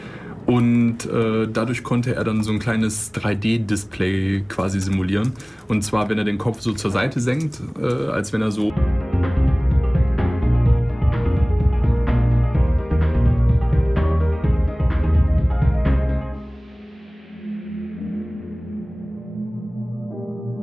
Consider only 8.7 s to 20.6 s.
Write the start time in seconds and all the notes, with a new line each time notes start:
8.76 F2 G#3 C4 F4 G4 G#4 C5 F5 G5 C6, kick, closed hi-hat
8.89 muted clean electric guitar stroke, closed hi-hat
9.00 G#3 C4 F4 G4 A#4, muted clean electric guitar stroke, closed hi-hat
9.12 F2 G#3 C4 G4 A#4, closed hi-hat
9.24 G#3 C4 F4 G4 G#4 C5, muted clean electric guitar stroke, snare, clap, closed hi-hat, tambourine
9.36 C2 G#3 C4 G4, closed hi-hat
9.47 G#3 C4 F4 G4 G#4, kick, closed hi-hat, tambourine
9.60 A#4, muted clean electric guitar stroke, closed hi-hat
9.71 G#3 C4 F4 G4 G#4, muted clean electric guitar stroke, kick, closed hi-hat, tambourine
9.83 G#3 C4 G4, closed hi-hat
9.95 F3 G#3 C4 F4 G4 G#4 C5, muted clean electric guitar stroke, kick, closed hi-hat, tambourine
10.07 muted clean electric guitar stroke, closed hi-hat
10.18 F2 G#3 C4 F4 G4 G#4, snare, clap, closed hi-hat, tambourine
10.31 muted clean electric guitar stroke, closed hi-hat
10.42 A#1 G#3 A#3 D4 F4 G#4 A#5 D6, muted clean electric guitar stroke, open hi-hat, tambourine
10.54 A#3 D4 G#4, closed hi-hat
10.65 A#3 D4 G#4 A#4, kick, closed hi-hat, tambourine
10.78 muted clean electric guitar stroke, closed hi-hat
10.89 G#3 A#3 D4 F4 G#4, muted clean electric guitar stroke, closed hi-hat, tambourine
11.02 A#1 A#3 D4 G#4 D5, kick, closed hi-hat
11.13 G#3 A#3 D4 F4 G#4 A#4, muted clean electric guitar stroke, snare, clap, closed hi-hat, tambourine
11.25 F2 A#3 D4 G#4, closed hi-hat
11.36 G#3 A#3 D4 F4 G#4, kick, closed hi-hat, tambourine
11.49 G#4, muted clean electric guitar stroke, closed hi-hat
11.60 G#3 A#3 D4 F4 G#4, muted clean electric guitar stroke, kick, closed hi-hat, tambourine
11.72 A#3 D4 G#4, closed hi-hat
11.84 A#2 G#3 A#3 D4 F4 G#4 A#4, muted clean electric guitar stroke, kick, closed hi-hat, tambourine
11.96 muted clean electric guitar stroke, closed hi-hat
12.07 A#1 G#3 A#3 D4 F4 G#4, snare, clap, closed hi-hat, tambourine
12.20 muted clean electric guitar stroke, closed hi-hat
12.31 G#3 A#3 D4 F4 G#4, muted clean electric guitar stroke, open hi-hat, tambourine
12.43 A#3 D4 G#4, closed hi-hat
12.54 D#2 G3 A#3 D#4 G4 A#4 C5 D#5 D#6, kick, closed hi-hat
12.67 muted clean electric guitar stroke, closed hi-hat
12.78 G3 A#3 D#4 G4 A#4, muted clean electric guitar stroke, closed hi-hat, tambourine
12.90 D#2 A#3 D#4 G4 A#4, closed hi-hat
13.01 G3 A#3 D#4 G4 A#4 C5, muted clean electric guitar stroke, snare, clap, closed hi-hat, tambourine
13.14 A#1 A#3 D#4 G4, closed hi-hat
13.25 G3 A#3 D#4 G4 C#5, kick, closed hi-hat, tambourine
13.38 A#4, muted clean electric guitar stroke, closed hi-hat
13.49 G3 A#3 D#4 G4 A#4, muted clean electric guitar stroke, kick, closed hi-hat, tambourine
13.61 A#3 D#4 G4, closed hi-hat
13.73 D#3 G3 A#3 D#4 G4 A#4 C5, kick, closed hi-hat, tambourine
13.85 muted clean electric guitar stroke, closed hi-hat
13.96 D#2 G3 A#3 D#4 G4 C#5, snare, clap, closed hi-hat, tambourine
14.09 muted clean electric guitar stroke, closed hi-hat
14.20 G3 A#3 D#4 G4 A#4, muted clean electric guitar stroke, open hi-hat, tambourine
14.32 A#3 D#4 G4, closed hi-hat
14.43 D#2 G#3 C4 D#4 G#4 C5 C6, kick, closed hi-hat, tambourine
14.56 muted clean electric guitar stroke, closed hi-hat
14.67 G#3 C4 D#4 G#4 D#5, muted clean electric guitar stroke, closed hi-hat, tambourine
14.79 D#2 C4 D#4 G#4 C5, kick, closed hi-hat
14.91 G#3 C4 D#4 G#4 C5, snare, clap, closed hi-hat, tambourine
15.03 D#2 C4 D#4 G#4, closed hi-hat
15.14 G#3 C4 D#4 G#4 C5, kick, closed hi-hat, tambourine
15.27 D#5, muted clean electric guitar stroke, closed hi-hat
15.38 G#3 C4 D#4 G#4 C5, muted clean electric guitar stroke, kick, closed hi-hat, tambourine
15.50 C4 D#4 G#4 F5, closed hi-hat
15.61 D#3 G#3 C4 D#4 G#4 A#4, muted clean electric guitar stroke, kick, closed hi-hat, tambourine
15.74 D#5, muted clean electric guitar stroke, closed hi-hat
15.85 C2 G#3 C4 D#4 G#4 C5, snare, clap, closed hi-hat, tambourine
15.98 muted clean electric guitar stroke, closed hi-hat
16.09 G#3 C4 D#4 G#4 C5, muted clean electric guitar stroke, closed hi-hat, tambourine
16.21 C4 D#4 G#4, closed hi-hat
16.32 F2 F3 G#3 C4 F4 G4 G5, downlifter
17.98 A#2 G#3 A#3 D4 F4 D5
20.10 D#2 D#3 G3 A#3 D#4 G4 A#4